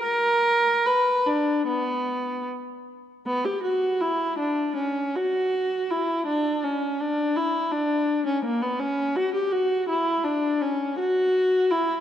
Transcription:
X:1
M:4/4
L:1/16
Q:1/4=81
K:Bm
V:1 name="Viola"
^A4 B2 D2 B,4 z4 | B, G F2 E2 D2 C2 F4 E2 | D2 C2 D2 E2 D3 C ^A, B, C2 | F G F2 E2 D2 C2 F4 E2 |]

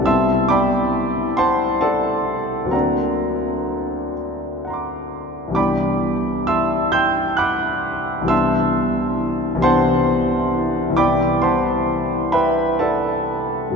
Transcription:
X:1
M:6/8
L:1/8
Q:3/8=44
K:Ador
V:1 name="Grand piano"
[eac'e'] [dgbd']2 [cfac'] [Adfa]2 | [^Adf^a]3 z [fac'd']2 | [dgbd']2 [eac'e'] [gc'e'g'] [fbd'f']2 | [eac'e']3 [cfac']3 |
[dgbd'] [cfac']2 [Begb] [Adfa]2 |]
V:2 name="Grand piano" clef=bass
[C,,G,B,CE]6 | [D,,F,^A,CD]6 | [C,,E,G,B,D]6 | [C,,E,G,B,D]3 [C,,E,G,B,D]3 |
[C,,E,G,B,E]6 |]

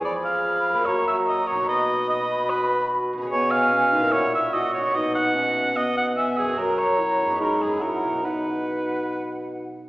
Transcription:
X:1
M:4/4
L:1/8
Q:1/4=146
K:B
V:1 name="Flute section"
_c'4 a4 | b8 | g4 f2 f2 | f2 d e f2 g2 |
a4 b2 f2 | f6- f z |]
V:2 name="Cor anglais"
=d =f3 c e ^d c | d2 d2 B2 z2 | c ^e3 c =e d c | d f3 d f e G |
A c3 A G A2 | B6 z2 |]
V:3 name="Clarinet"
G4 F4- | F8 | B,2 C D E2 F2 | D2 C2 B,2 B,2 |
F2 E2 D2 E2 | D6- D z |]
V:4 name="Harp"
[=F,,G,_C_A=d]4 [^F,,^A,F^c]4 | [B,,DFB]8 | [B,,CGc]4 [A,,EFc]4 | [B,,DFB]8 |
[F,,CFA]4 [G,,B,DB]2 [F,,CEF]2 | [B,,B,DF]8 |]
V:5 name="Bassoon" clef=bass
=F,4 ^F,4 | B,,8 | B,,4 A,,4 | B,,8 |
F,4 G,2 F,2 | B,,6- B,, z |]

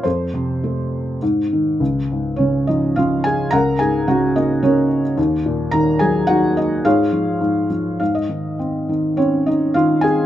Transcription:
X:1
M:3/4
L:1/16
Q:1/4=106
K:Abmix
V:1 name="Felt piano"
[=Ac]8 z4 | [K:Db] z4 [Dd]2 [Ee]2 [Ff]2 [Aa]2 | [Bgb]2 [Aa]2 [Gg]2 [Ee]2 [DBd]3 z | z4 [Bb]2 [Aa]2 [Gg]2 [Ee]2 |
[FAdf]6 z2 f e3 | z4 [Dd]2 [Ee]2 [Ff]2 [Aa]2 |]
V:2 name="Felt piano" clef=bass
F,,2 C,2 =A,4 _A,,2 E,2 | [K:Db] D,,2 A,,2 D,2 F,2 D,4 | D,,2 A,,2 D,2 B,2 D,4 | E,,2 B,,2 E,2 G,2 E,4 |
A,,2 F,2 A,,2 F,2 A,,2 E,2 | C2 E,2 C4 E,2 C2 |]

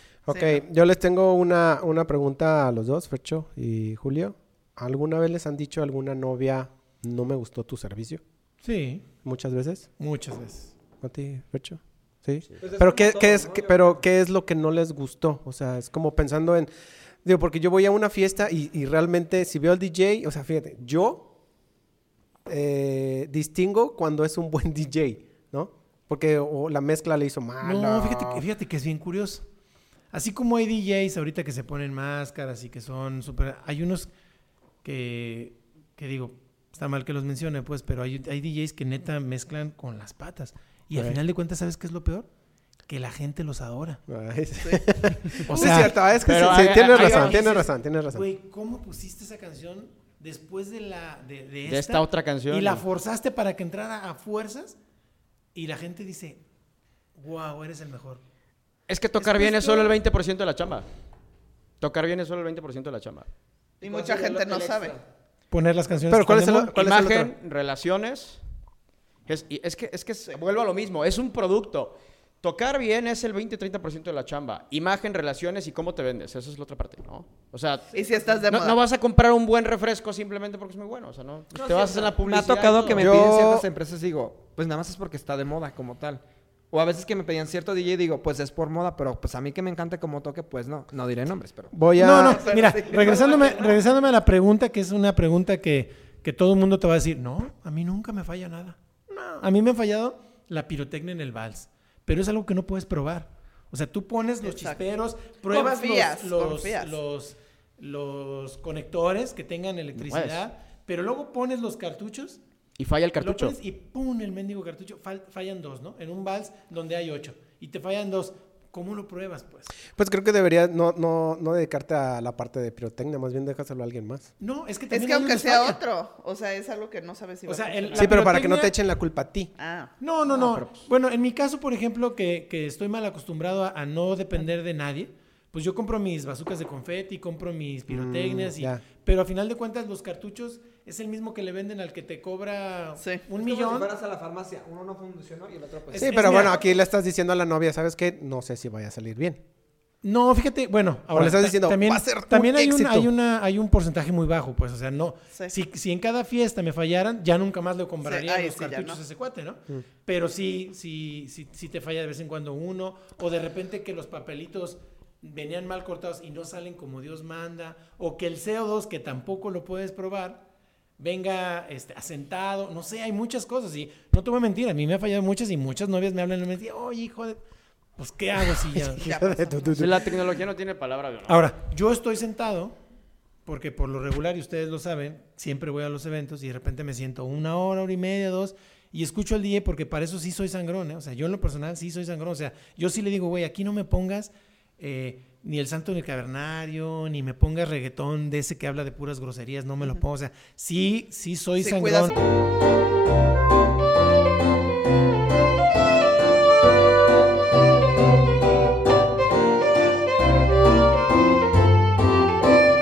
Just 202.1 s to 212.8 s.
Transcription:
X:1
M:4/4
L:1/16
Q:"Swing" 1/4=134
K:C
V:1 name="Violin"
_B12 z2 d2- | d2 c4 B4 A2 c2 f2 | e2 d12 d2- | d2 c4 B4 z2 d2 c2 |
_B2 d4 c4 d4 c2- | [K:F] c2 B2 A4 G2 A2 d4 |]
V:2 name="Accordion"
z4 G2 G2 _B2 c3 z3 | z16 | z6 A2 B4- B z3 | z16 |
z8 z2 G2 _B4 | [K:F] z16 |]
V:3 name="Steel-string acoustic guitar"
[D,F,_B,DG]2 z2 [D,F,B,DG]2 z2 [C,G,B,EG]2 z2 [C,G,B,EG]2 z2 | [F,CDA]2 z2 [F,CDA]2 z2 [F,CDA]2 z2 [F,CDA]2 z2 | [D,F,CDA]2 z2 [D,F,CDA]2 z2 [D,F,B,DG]2 z2 [D,F,B,DG]2 z2 | [C,G,B,EG]2 z2 [C,G,B,EG]2 z2 [C,G,B,EG]2 z2 [C,G,B,EG]2 z2 |
[D,F,_B,DG]2 z2 [D,F,B,DG]2 z2 [C,G,B,EG]2 z2 [C,G,B,EG]2 z2 | [K:F] [F,CEA]2 z2 [F,CEA]2 z2 [F,CEA]2 z2 [F,CEA]2 z2 |]
V:4 name="Upright bass" clef=bass
G,,,8 C,,8 | F,,8 C,,8 | D,,8 G,,,8 | C,,4 C,,4 B,,,4 A,,,4 |
G,,,8 C,,8 | [K:F] F,,4 G,,4 F,,4 E,,2 z2 |]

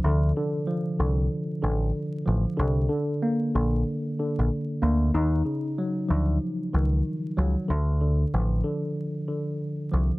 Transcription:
X:1
M:4/4
L:1/16
Q:"Swing 16ths" 1/4=94
K:Dphr
V:1 name="Tine electric piano" clef=bass
[C,D,F,]2 D,2 F,2 D,4 D,4 F,2 | D,2 D,2 B,2 D,4 D,4 B,2 | E2 _D,2 _G,2 F,4 E,4 G,2 | D,2 D,2 F,2 D,4 D,4 F,2 |]
V:2 name="Picked electric bass" clef=bass
D,,2 z4 C,,2 z2 A,,,2 z2 A,,, z | C,,2 z4 B,,,2 z3 B,,, z2 D,,2 | E,,2 z4 D,,2 z2 _D,,2 z2 D,, z | D,,4 A,,,2 z8 C,, z |]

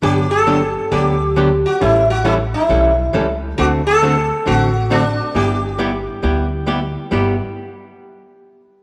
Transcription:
X:1
M:4/4
L:1/8
Q:"Swing" 1/4=136
K:G
V:1 name="Sitar"
G A3 G3 F | E F E E4 z | F A3 F2 D2 | G6 z2 |
z8 |]
V:2 name="Hollow-body jazz guitar"
[D,F,B,DG] z [D,F,B,DG] z [D,F,B,DG] z [D,F,B,DG] z | [E,G,^CEA] z [E,G,CEA] z [E,G,CEA] z [E,G,CEA] z | [D,A,CFA] z [D,A,CFA] z [D,A,CFA] z [D,A,CFA] z | [G,B,EG] z [G,B,EG] z [G,B,EG] z [G,B,EG] z |
[G,B,EG] z6 z |]
V:3 name="Upright bass" clef=bass
G,,,4 D,,4 | A,,,4 B,,,2 ^C,,2 | D,,4 A,,,4 | G,,,4 D,,4 |
G,,, z6 z |]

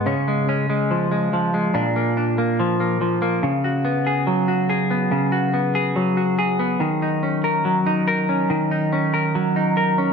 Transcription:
X:1
M:4/4
L:1/16
Q:1/4=71
K:Dbmix
V:1 name="Clean electric guitar"
[D,D] A, D A, F, A, F, A, [B,,=D] B, D B, F, B, F, B, | D, G C A G, G A C D, G C A G, G A C | E, E D B G, E B D E, E D B G, E B D |]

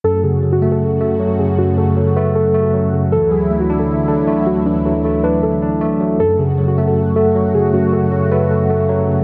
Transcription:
X:1
M:4/4
L:1/16
Q:1/4=156
K:F#m
V:1 name="Synth keys"
A2 G3 F2 A3 A4 G2 | F2 A2 A2 B2 A8 | A2 G3 F2 A3 A4 F2 | D2 A2 A2 B2 A8 |
A2 G3 F2 A3 A4 G2 | F2 A2 A2 B2 A8 |]
V:2 name="Tine electric piano" clef=bass
F,,2 C,2 F,2 A,4 A,2 F,2 C,2 | F,,2 C,2 F,2 A,4 A,2 F,2 C,2 | E,2 F,2 A,2 D4 D2 A,2 F,2 | E,2 F,2 A,2 D4 D2 A,2 F,2 |
F,,2 C,2 F,2 A,4 A,2 F,2 C,2 | F,,2 C,2 F,2 A,4 A,2 F,2 C,2 |]
V:3 name="Analog synth pad" clef=bass
[F,,C,A,F]16- | [F,,C,A,F]16 | [D,,D,F,E]16- | [D,,D,F,E]16 |
[F,,C,A,F]16- | [F,,C,A,F]16 |]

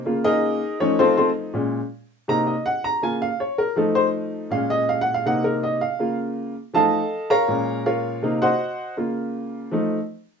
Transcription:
X:1
M:4/4
L:1/8
Q:1/4=161
K:Bbm
V:1 name="Upright piano"
z [EABe]3 [Dd] [CF=Ac] [CFAc] z | z4 b e g b | a f d B =A c z2 | f e (3f g f g B e f- |
f z3 [=Aef=a]3 [Bdfb]- | [Bdfb]2 [FBdf]3 [Gceg]3 | z8 |]
V:2 name="Upright piano"
[D,B,F]3 z [F,=A,E]4 | [B,,A,D] z3 [C,B,E] z3 | [D,B,F] z3 [F,=A,E]4 | [B,,A,D]4 [C,B,E]3 z |
[D,B,F]3 z [F,=A,E] z3 | [B,,A,D]4 [C,B,E] z3 | [D,B,F]4 [F,=A,E] z3 |]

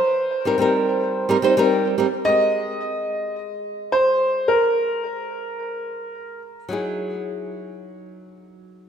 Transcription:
X:1
M:4/4
L:1/16
Q:1/4=108
K:Ab
V:1 name="Grand piano"
c12 z4 | e8 z4 c4 | B12- B2 z2 | z16 |]
V:2 name="Nylon-string guitar"
z3 [G,CEB] [G,CEB]4- [G,CEB] [G,CEB] [G,CEc] [G,CEB]3 [G,CEB] z | [A,CGB]16- | [A,CGB]16 | [^F,^D=E^G]16 |]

